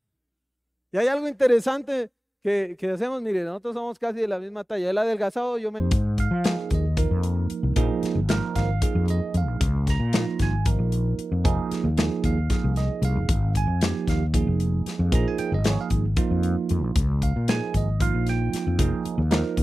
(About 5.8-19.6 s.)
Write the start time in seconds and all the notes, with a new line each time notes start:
Already playing: F3 A#3 D#4 G4 C5
5.80 F2
5.91 G#2, kick, closed hi-hat
6.18 F5, kick, closed hi-hat
6.31 F3
6.44 F3 A#3 D#4 G#4, snare, closed hi-hat
6.70 D#2 D#5, kick, closed hi-hat
6.97 F3 A#3 D#4 A#4, kick, closed hi-hat
7.11 F2
7.23 closed hi-hat
7.50 muted fretless electric bass stroke, closed hi-hat
7.63 C2
7.76 A#1 F3 A#3 D#4 G#4, kick, closed hi-hat
8.03 muted fretless electric bass stroke, snare, closed hi-hat
8.15 G#1
8.29 F3 A#3 D#4 A#4, snare, closed hi-hat
8.56 G#1 F5, kick, snare, closed hi-hat
8.82 F3 A#3 D#4 G#4, kick, closed hi-hat
8.95 F2
9.08 D#5, closed hi-hat
9.34 F2 F5, closed hi-hat
9.48 A#1
9.60 C#2, kick, closed hi-hat
9.87 A#5, kick, snare, closed hi-hat
10.00 A#2
10.13 F3 A#3 D#4 F4, snare, closed hi-hat
10.39 G#1 G#5, kick, snare, closed hi-hat
10.65 F3 A#3 D#4 A#4, kick, closed hi-hat
10.79 A#1
10.92 closed hi-hat
11.18 muted fretless electric bass stroke, closed hi-hat
11.32 F2
11.44 F1 F3 A#3 D#4 G#4, kick, closed hi-hat
11.71 muted fretless electric bass stroke, snare, closed hi-hat
11.84 D#2
11.97 F3 A#3 D#4 G#4, snare, closed hi-hat
12.24 D#2 F5, kick, closed hi-hat
12.50 F3 A#3 D#4 G#4, kick, snare, closed hi-hat
12.64 C2
12.76 D#5, snare, closed hi-hat
13.02 C2 F5, closed hi-hat
13.16 F1
13.29 G#1, kick, closed hi-hat
13.55 G#5, kick, closed hi-hat
13.67 F2
13.81 F3 A#3 D#4 G4, snare, closed hi-hat
14.07 D#2 F5, kick, snare, closed hi-hat
14.34 F3 A#3 D#4 G#4, kick, closed hi-hat
14.47 F1
14.60 closed hi-hat
14.86 muted fretless electric bass stroke, snare, closed hi-hat
14.99 F2
15.12 A#1 F3 A#3 D#4 G#4 A#5, kick, closed hi-hat
15.28 G#5
15.38 G5, muted fretless electric bass stroke, closed hi-hat
15.52 G#1 D#5
15.64 F3 A#3 D#4 G#4 C#5, snare, closed hi-hat
15.81 F5
15.90 G#1, kick, closed hi-hat
16.17 F3 A#3 D#4 F4, kick, closed hi-hat
16.31 F2
16.43 closed hi-hat
16.69 F2, closed hi-hat
16.84 A#1
16.96 C#2, kick, closed hi-hat
17.22 F5, kick, closed hi-hat
17.36 A#2
17.48 F3 A#3 D#4 G#4 G#5, snare, closed hi-hat
17.74 G#1 D#5, kick, closed hi-hat
18.00 F3 A#3 D#4 F4 F5, kick, closed hi-hat
18.15 A#1
18.27 G5, snare, closed hi-hat
18.53 muted fretless electric bass stroke, snare, closed hi-hat
18.67 F2
18.79 F1 F3 A#3 D#4 G#4, kick, closed hi-hat
19.05 muted fretless electric bass stroke, closed hi-hat
19.18 D#2
19.31 F3 A#3 D#4 A#4, snare, closed hi-hat
19.57 D#2, kick, closed hi-hat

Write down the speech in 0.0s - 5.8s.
Y hay algo interesante que, que, hacemos, mire, nosotros somos casi de la misma talla, él adelgazado, yo me